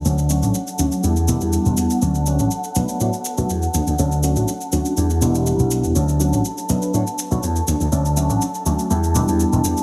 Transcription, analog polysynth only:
\new Staff \with { instrumentName = "Analog polysynth" } { \time 4/4 \key d \major \tempo 4 = 122 <fis a cis' d' a'>16 r16 <fis a cis' d' fis'>16 <fis a cis' d' fis'>16 r8 <fis a cis' d' fis'>8 <g b d' e' g'>16 r16 <g b d' e' g'>4. | <fis a cis' d' fis'>16 r16 <fis a cis' d' fis'>16 <fis a cis' d' fis'>16 r8 <fis a b d' b'>8 <fis a b d' fis'>16 r8 <fis a b d' fis'>16 r4 | <fis a cis' d' a'>16 r16 <fis a cis' d' fis'>16 <fis a cis' d' fis'>16 r8 <fis a cis' d' fis'>8 <g b d' e' g'>16 r16 <g b d' e' g'>4. | <fis a cis' d' fis'>16 r16 <fis a cis' d' fis'>16 <fis a cis' d' fis'>16 r8 <fis a b d' b'>8 <fis a b d' fis'>16 r8 <fis a b d' fis'>16 r4 |
<fis a cis' d' a'>16 r16 <fis a cis' d' fis'>16 <fis a cis' d' fis'>16 r8 <fis a cis' d' fis'>8 <g b d' e' g'>16 r16 <g b d' e' g'>4. | }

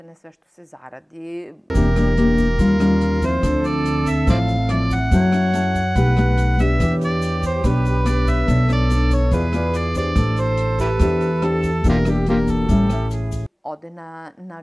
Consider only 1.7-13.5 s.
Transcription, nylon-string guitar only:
\new Staff \with { instrumentName = "Nylon-string guitar" } { \time 4/4 \key e \phrygian \tempo 4 = 143 << { <bes d' g'>8 <bes d' g'>8 <bes d' g'>8 r8 <g cis' eis'>8 <g cis' eis'>4 <eis c' e'>8~ | <eis c' e'>4. r8 <f c' e'>8 r8 <f c' e'>8 r8 | <cis' e' a'>8 <cis' e' a'>8 <cis' e' a'>8 r8 <a dis' g'>8 <a dis' g'>4 <b d' g'>8~ | <b d' g'>4. r8 <b d' g'>4 <b d' g'>4 |
<d' a' cis''>8 <d' a' cis''>8 <d' a' cis''>8 r8 <f' gis' d''>8 <f' gis' d''>4 <d' g' c''>8~ | <d' g' c''>4. r8 <d' g' c''>8 r8 <d' g' c''>8 r8 | <bes d' g'>8 <bes d' g'>8 <bes d' g'>4 <g cis' e'>8 <cis' e'>4. | } \\ { e2 dis2 | d2 a,2 | fis2 b,2 | e2 b,2 |
b2 e2 | a2 e2 | e2 a,2 | } >> }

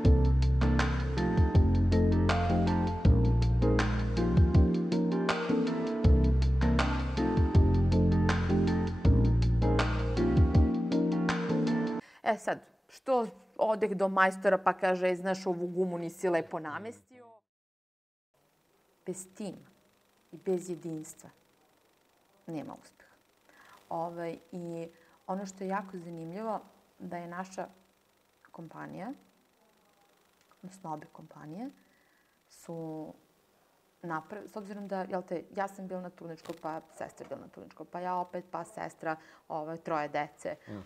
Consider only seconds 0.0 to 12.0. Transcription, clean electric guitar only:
\new Staff \with { instrumentName = "Clean electric guitar" } { \time 4/4 \key ees \mixolydian \tempo 4 = 80 << { r2 r8 ees''8 f''8 a''8 | r1 | r1 | r1 | } \\ { <bes d' e' a'>16 r8 <bes d' e' a'>16 r8 <ees' g' a'>8. r8 <ees' g' a'>16 r8 <ees' g' c''>16 r16 | r8. <c' des' ees' aes'>16 r8 <des' f' g'>8. r8 <des' f' g'>16 r8 <bes d' e' a'>8~ | <bes d' e' a'>16 r8 <bes d' e' bes'>16 r8 <ees' g' a'>8. r8 <ees' g' a'>16 r8 <ees' g' a'>16 r16 | r8. <c' des' ees' aes'>16 r8 <des' f' g'>8. r8 <des' f' g'>16 r8 <bes d' e' a'>8 | } >> }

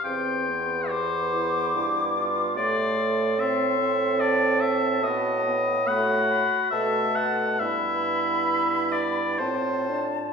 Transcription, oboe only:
\new Staff \with { instrumentName = "Oboe" } { \time 3/4 \key c \major \tempo 4 = 71 g''4 c''4. r8 | \key e \minor d''4 e''4 d''8 e''8 | dis''4 fis''4 e''8 fis''8 | e''4. d''8 c''8 r8 | }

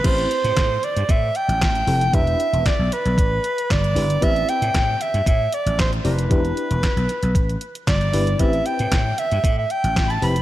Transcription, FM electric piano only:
\new Staff \with { instrumentName = "FM electric piano" } { \time 4/4 \key a \minor \tempo 4 = 115 <c' e' g' c''>4 r2 r8 <c' e' g' a'>16 r16 | <d' e' g' b'>4 r2 r8 <d' e' g' b'>16 r16 | <b c' e' g' b'>4 r2 r8 <c' e' g' d''>16 r16 | <d' e' g' b'>4 r2 r8 <d' e' g' b'>16 r16 |
<c' e' g' b'>4 r2 r8 <c' e' g' b'>16 r16 | }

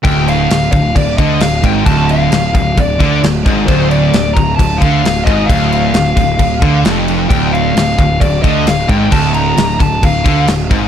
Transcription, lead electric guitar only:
\new Staff \with { instrumentName = "Lead electric guitar" } { \time 4/4 \key c \dorian \tempo 4 = 132 g''8 f''4 f''8 d''8 ees''8 f''8 g''8 | a''8 f''4 f''8 d''4 r4 | c''8 d''4 bes''8 a''8 f''4 ees''8 | f''2. r4 |
g''8 f''4 f''8 d''8 ees''8 f''8 g''8 | a''8 bes''4 a''8 f''4 r4 | }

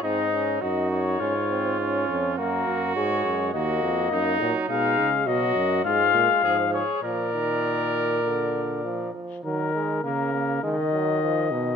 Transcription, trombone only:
\new Staff \with { instrumentName = "Trombone" } { \clef bass \time 4/4 \key gis \dorian \tempo 4 = 102 bis8 cis'8 dis'4 cis'8 bis8 cis'4 | ais4 gis4 ais4. fis8 | \key ees \minor aes4 fis4 aes4 f8 r8 | f8 ees4. d4 f8 f8 |
ges8 aes8 bes8 bes8 aes8 ges8 f8 ees8 | }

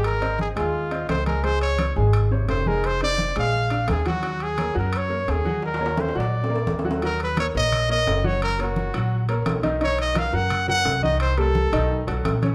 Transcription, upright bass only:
\new Staff \with { instrumentName = "Upright bass" } { \clef bass \time 4/4 \key ees \dorian \tempo 4 = 172 aes,,4. ees,4. des,4~ | des,4. aes,,4. f,,4~ | f,,4. bes,,4. ees,4~ | ees,4. ges,4. ees,4~ |
ees,4. bes,,4. ees,4~ | \key ees \minor ees,4. bes,,4. ges,,4~ | ges,,4. bes,,4. ces,4~ | ces,4. fis,4. c,4~ |
c,4. ces,4 b,,8 bes,,4 | }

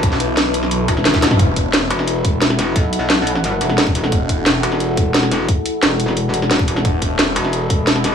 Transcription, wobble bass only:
\new Staff \with { instrumentName = "Wobble bass" } { \clef bass \time 4/4 \key c \lydian \tempo 4 = 176 r2 r8 e,,4 b,,8 | r4. e,,2~ e,,8 | b,,2~ b,,8 e,,4. | r4. e,,2~ e,,8 |
r4 e,,2~ e,,8 e,,8 | r4. e,,2~ e,,8 | }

